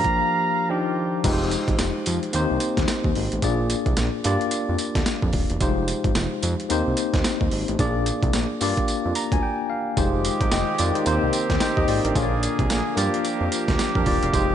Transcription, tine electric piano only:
Already playing: F3 A#3 D4 G4
0.70 F3 D4 D#4 G4
1.24 G#3 D#4 F4 G4 B4
1.33 C5
2.33 A#3 C4 D#4 G4 C5
3.43 A#3 D4 F4 G#4 D5
4.24 A#3 D4 F4 G4 D5
5.60 G3 D#4 F4 G4 C5
5.67 G#3
6.69 A#3 C4 D#4 G4 C5
7.79 A#3 D4 F4 G#4 D5
8.61 A#3 D4 F4 G4 D5
9.16 A#5
9.32 G#5
9.43 G5
9.70 F5
9.96 G#3 D#4 F4 G4 C5
10.41 A#4 G5
10.52 G4 D#5
10.79 F4 D5
10.95 D#4 C5
11.05 A#3 C4 D#4 F4 C5
11.13 G4
11.61 D#4 C5
11.77 G4 D#5
11.88 F4 D5
12.05 D4 A#4
12.15 A#3 D4 F4 G#4 C#5
12.23 D5
12.96 A#3 D4 F4 G4 D5
13.96 D4 A#4
14.07 F4 D5
14.23 F5
14.32 G#3 D#4 F4 G4 C5

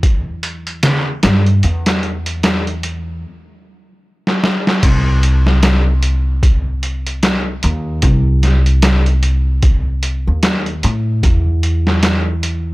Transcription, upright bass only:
Already playing: E2
1.24 G2
1.64 E2
4.83 C2
7.64 D#2
8.03 C2
10.27 D#2
10.84 A2
11.24 E2

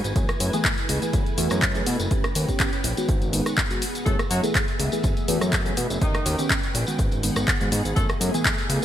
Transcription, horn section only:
4.06 A3 A4
4.31 F#3 F#4
6.01 D#3 D#4
7.96 A3 A4

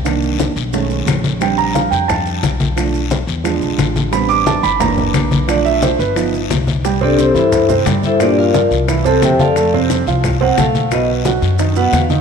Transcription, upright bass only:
Already playing: C2
0.56 B1
1.06 A#1
1.91 F2
2.43 B1
3.27 E2
3.61 B1
3.78 A1
4.63 F#1
5.14 B1
5.99 G1
6.50 C2
7.35 G2
7.86 G2
8.71 C2
9.22 F2
10.06 C2
10.57 B1
11.42 F#2
11.92 E2

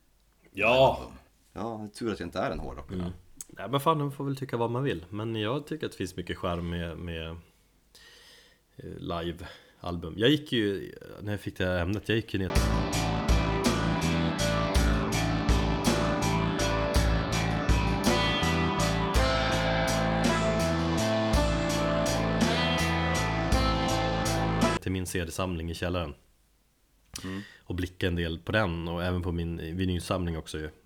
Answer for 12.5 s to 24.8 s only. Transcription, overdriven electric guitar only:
Already playing: G3 D4
12.57 A2
12.94 D3
13.31 G3
13.67 D4
14.02 G3
14.40 D4
14.77 A2
15.14 D3
15.50 G3
15.85 D4
16.22 G3
16.58 D4
16.95 A2
17.32 D3
17.71 G3
18.06 D4
18.42 G3
18.79 D4
19.14 A2 E3 A3 C4
19.18 E4
19.50 A3 C4 E4
20.24 A2 E3 A3 C4 E4
20.60 E3 A3 C4 E4
20.96 A3 C4 E4
21.33 A2 E3 A3 C4 E4
21.70 A3 C4 E4
22.42 A2 E3 A3 C4 E4
22.78 E3 A3 C4 E4
23.14 A3 C4 E4
23.51 A2 E3 A3 C4 E4
23.89 A3 C4 E4
24.62 A2 E3 A3 C4 E4

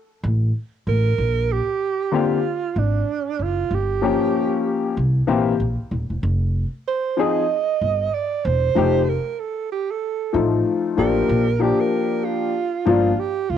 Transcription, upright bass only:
0.23 A1
0.87 A1
1.18 A#1
2.76 G#1
3.39 F#1
3.71 G1
4.97 C2
5.28 A#1
5.60 A#1
5.91 D#1
6.10 E1
6.23 F1
7.81 G1
8.45 E1
8.76 F1
10.34 A1
10.98 A1
11.29 A#1
12.86 G1
13.50 C#2

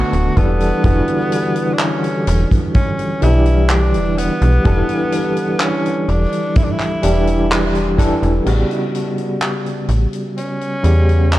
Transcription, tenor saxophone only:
Already playing: F#4
0.37 B3
1.73 D4
1.81 C#4
2.75 C#4
3.23 E4
3.71 D4
4.18 B3
5.62 C#4
6.09 D4
6.57 E4
6.64 D4
6.71 E4
10.37 C#4

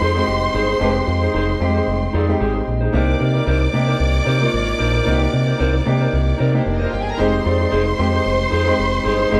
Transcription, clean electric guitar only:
0.00 D#4 G#4 C5
0.15 D#4 G#4 C5
0.27 muted clean electric guitar stroke
0.42 muted clean electric guitar stroke
0.54 D#4 G#4 C5
0.69 D#4 G#4 C5
0.80 D#4 G#4 C5
0.95 muted clean electric guitar stroke
1.07 muted clean electric guitar stroke
1.22 D#4 G#4 C5
1.34 D#4 G#4 C5
1.49 muted clean electric guitar stroke
1.60 muted clean electric guitar stroke
1.75 D#4 G#4 C5
2.01 muted clean electric guitar stroke
2.13 D#4 G#4 D5
2.28 muted clean electric guitar stroke
2.39 D#4 G#4 C5
2.55 muted clean electric guitar stroke
2.66 muted clean electric guitar stroke
2.81 D#4 G#4 C5
2.93 D#4 A#4 C5
3.19 D#4 A#4 D5
3.34 D#4 A#4 D5
3.46 D#4 A#4 C5
3.61 muted clean electric guitar stroke
3.73 muted clean electric guitar stroke
3.87 D#4 A#4 C5
3.99 muted clean electric guitar stroke
4.14 muted clean electric guitar stroke
4.25 D#4 A#4 C5
4.40 D#4 A#4 C5
4.51 muted clean electric guitar stroke
4.66 muted clean electric guitar stroke
4.78 D#4 A#4 C5
4.93 D#4 A#4 C5
5.05 D#4 A#4 C5
5.20 muted clean electric guitar stroke
5.32 muted clean electric guitar stroke
5.47 D#4 A#4 C5
5.58 D#4 A#4 C5
5.74 muted clean electric guitar stroke
5.85 muted clean electric guitar stroke
6.00 D#4 A#4 C5
6.27 muted clean electric guitar stroke
6.38 D#4 A#4 D5
6.53 muted clean electric guitar stroke
6.65 muted clean electric guitar stroke
6.80 D#4 A#4 C5
6.91 muted clean electric guitar stroke
7.06 muted clean electric guitar stroke
7.18 D#4 G#4 C5
7.44 D#4 G#4 D5
7.59 D#4 G#4 D5
7.70 D#4 G#4 C5
7.86 muted clean electric guitar stroke
7.97 muted clean electric guitar stroke
8.12 D#4 G#4 C5
8.24 muted clean electric guitar stroke
8.39 muted clean electric guitar stroke
8.50 D#4 G#4 C5
8.65 D#4 G#4 C5
8.77 muted clean electric guitar stroke
8.92 muted clean electric guitar stroke
9.04 D#4 G#4 C5
9.18 D#4 G#4 C5
9.30 D#4 G#4 C5

